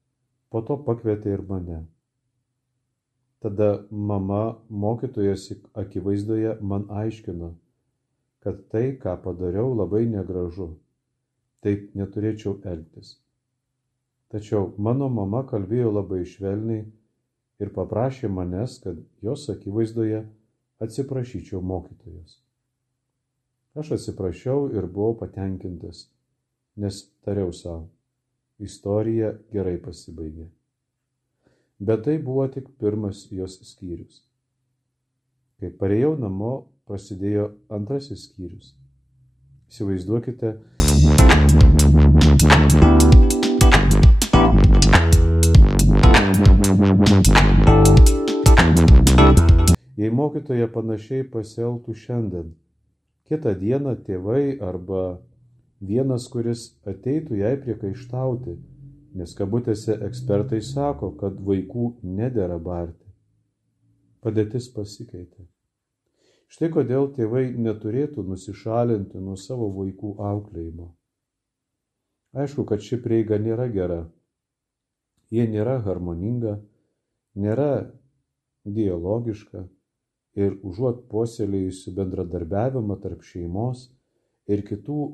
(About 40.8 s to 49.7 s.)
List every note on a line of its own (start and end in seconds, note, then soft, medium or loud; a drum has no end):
40.80 41.16 D2 loud
40.88 closed hi-hat medium
41.18 41.29 C2 loud
41.18 41.30 C4 medium
41.18 41.30 E4 medium
41.18 41.30 F4 medium
41.18 41.30 A4 medium
41.18 kick loud
41.18 closed hi-hat medium
41.30 42.19 D2 loud
41.30 clap loud
41.49 closed hi-hat soft
41.61 kick medium
41.79 closed hi-hat medium
42.21 42.37 D2 loud
42.21 snare medium
42.40 42.80 D2 medium
42.40 closed hi-hat medium
42.51 clap loud
42.70 closed hi-hat medium
42.82 43.10 D2 medium
42.82 43.56 B3 medium
42.82 43.57 D4 medium
42.82 43.57 E4 medium
42.82 43.57 G4 medium
43.00 closed hi-hat medium
43.12 kick loud
43.30 closed hi-hat medium
43.43 snare soft
43.61 43.68 B3 medium
43.61 43.68 D4 medium
43.61 43.68 E4 medium
43.61 43.68 G4 medium
43.61 kick loud
43.61 closed hi-hat medium
43.73 44.01 G1 medium
43.73 clap loud
43.91 closed hi-hat soft
44.03 kick loud
44.22 snare medium
44.22 closed hi-hat medium
44.33 44.49 A1 medium
44.33 44.44 B3 medium
44.33 44.44 D4 medium
44.33 44.44 E4 medium
44.33 44.44 G4 loud
44.52 44.92 G1 medium
44.64 kick medium
44.82 closed hi-hat medium
44.94 45.53 E2 medium
44.94 clap loud
45.13 kick medium
45.13 closed hi-hat medium
45.43 closed hi-hat medium
45.55 46.00 G1 loud
45.55 kick loud
45.79 closed hi-hat medium
46.03 46.13 F1 loud
46.03 46.14 B3 medium
46.03 46.14 E4 medium
46.03 46.14 F4 medium
46.03 46.14 A4 loud
46.03 kick loud
46.15 47.04 G2 loud
46.15 clap loud
46.34 closed hi-hat soft
46.46 kick loud
46.64 closed hi-hat medium
47.06 47.22 G2 loud
47.06 snare soft
47.25 47.65 G1 medium
47.25 closed hi-hat medium
47.36 clap loud
47.67 47.95 G1 medium
47.67 48.42 D4 medium
47.67 48.42 E4 medium
47.67 48.41 G4 medium
47.67 48.42 A4 medium
47.85 closed hi-hat medium
47.97 kick loud
48.06 closed hi-hat medium
48.28 snare soft
48.46 48.53 D4 medium
48.46 48.53 E4 medium
48.46 48.53 G4 medium
48.46 48.53 A4 medium
48.46 kick loud
48.46 closed hi-hat medium
48.58 48.86 E2 loud
48.58 clap loud
48.77 closed hi-hat soft
48.88 49.34 C2 loud
48.88 kick loud
49.07 snare soft
49.07 closed hi-hat medium
49.18 49.29 D4 medium
49.18 49.29 E4 medium
49.18 49.29 G4 medium
49.18 49.29 A4 loud
49.37 49.64 E2 medium
49.37 closed hi-hat soft
49.49 kick medium
49.67 49.75 E2 medium
49.67 closed hi-hat medium